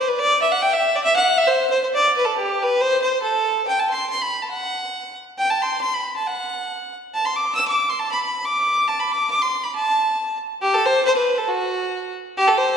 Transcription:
0.00 C5
0.09 B4
0.19 D5
0.42 E5
0.52 F#5
0.63 G5
0.73 E5
0.96 D5
1.04 E5
1.17 F#5
1.38 E5
1.47 C5
1.70 C5
1.84 C5
1.94 D5
2.17 B4
2.25 A4
2.37 G4
2.63 B4
2.81 C5
3.02 C5
3.23 A4
3.68 G5
3.80 A5
3.90 C6
4.10 C6
4.22 B5
4.42 A5
4.52 F#5
5.38 G5
5.50 A5
5.62 C6
5.81 C6
5.94 B5
6.17 A5
6.28 F#5
7.14 A5
7.26 C6
7.36 D6
7.55 E6
7.68 D6
7.90 C6
8.00 A5
8.12 B5
8.24 B5
8.45 D6
8.88 A5
9.00 B5
9.12 D6
9.30 D6
9.42 C6
9.64 B5
9.76 A5
10.62 G4
10.75 A4
10.86 C5
11.05 C5
11.17 B4
11.38 A4
11.49 F#4
12.37 G4
12.48 A4
12.58 C5

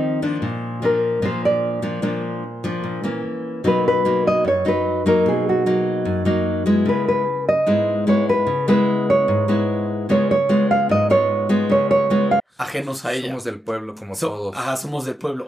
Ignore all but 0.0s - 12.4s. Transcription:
Already playing: D#3 F3 C4 D#4
0.22 F3 A#3 D4
0.42 A#2
0.82 F3 A#3 D4 A#4
1.22 A#2 F3 A#3 D4 C5
1.45 D5
1.82 F3 A#3 D4
2.02 A#2 F3 A#3 D4
2.64 F3 A#3 D4
2.84 A#2
3.04 E3 A#3 C#4
3.64 B2 F#3 A#3 D#4 B4
3.88 B4
4.05 F#3 A#3 D#4
4.27 D#5
4.45 F#2 C#5
4.65 F#3 D#4 B4
5.06 F#3 A#3 D#4 A#4
5.26 B2 G#4
5.49 F#4
5.66 F#3 A#3 D#4
6.05 F#2
6.25 F#3 A#3 D#4
6.66 G#3 B3 E4
6.86 C#3 B4
7.08 B4
7.49 D#5
7.67 G#2 G#3 B3 E4
8.07 G#3 B3 E4 C#5
8.29 B4
8.47 C#3
8.68 G#3 B3 E4 B4
9.10 C#5
9.28 G#2
9.48 G#3 B3 E4
10.09 C#3 G#3 B3 F4 C#5
10.31 C#5
10.49 G#3 B3 F4
10.71 F5
10.89 G#2 D#5
11.10 G#3 B3 F4 C#5
11.49 G#3 B3 F4
11.70 C#3 C#5
11.91 C#5
12.10 G#3 B3 F4
12.31 F5

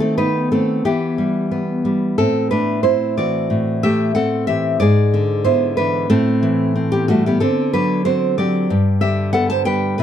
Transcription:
Already playing: D#3 A3
0.00 C4 A4
0.18 B3 D#4 B4
0.52 A3 C4 A4
0.85 E3 B3 G4
1.18 G3
1.51 B3
1.85 G3
2.18 A2 C4 A4
2.51 A3 D4 B4
2.83 C4 E4 C5
3.17 E3 F#4 D5
3.50 A2
3.83 A3 G4 E5
4.15 C4 A4 F#5
4.47 E3 G4 E5
4.80 G#2 G#4 D5
5.14 D3
5.44 B3 E4 C5
5.77 E3 D4 B4
6.10 A2 C4 A4
6.43 E3
6.76 C4
6.92 B3 G4
7.08 G3 A3 F#4
7.26 B3 G4
7.40 D3 C4 A4
7.73 F#3 D4 B4
8.05 C4 F#4 C5
8.38 F#3 G4 D5
8.70 G2
9.01 D3 G4 E5
9.33 B3 A4 F#5
9.50 C5 A5
9.65 G3 B4 G5
9.98 C3 B4

